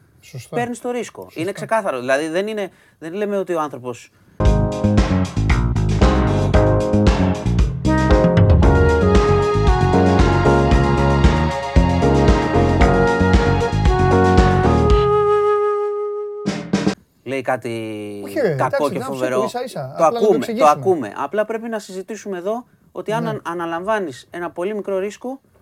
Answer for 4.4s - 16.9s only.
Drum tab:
CC |----------------|----------------|----------------|----------------|
HH |x-xx--xxx-xx-xox|xxxx-xxxx-xx----|xxxx-xxxxxxx-xox|xxxx-xxxxxxx-xox|
CP |----x-------x---|----x-----------|----x-------x---|----x-------x---|
SD |----o------oo---|----o------oo---|----o------oo---|----o------oo---|
T1 |----------------|-------------o--|----------------|----------------|
T2 |----------------|--------------o-|----------------|----------------|
FT |----------------|---------------o|----------------|----------------|
BD |o---o---o---o---|o---o---o---o---|o---o---o---o---|o---o---o---o---|

CC |----------------|x---------------|
HH |xxxx-xxxxxxx-xox|----------------|
CP |----x-------x---|----------------|
SD |----o------oo---|------------o-oo|
T1 |----------------|----------------|
T2 |----------------|----------------|
FT |----------------|----------------|
BD |o---o---o---o---|o---------------|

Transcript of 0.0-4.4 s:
Σωστά. παίρνεις το ρίσκο. Είναι ξεκάθαρο. Δηλαδή δεν, είναι, δεν λέμε ότι ο άνθρωπος